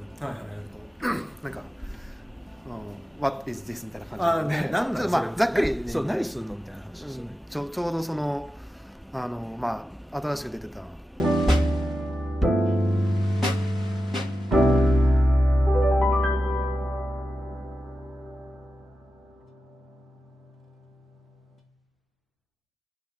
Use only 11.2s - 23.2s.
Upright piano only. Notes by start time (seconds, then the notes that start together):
Already playing: E3 G3
11.20 B3 D4
12.42 F3 A3 B3 E4
14.51 C3 G3 B3 D4 E4
15.66 G4
15.74 B4
15.82 D5
15.91 G5
16.01 B5
16.12 D6
16.23 G6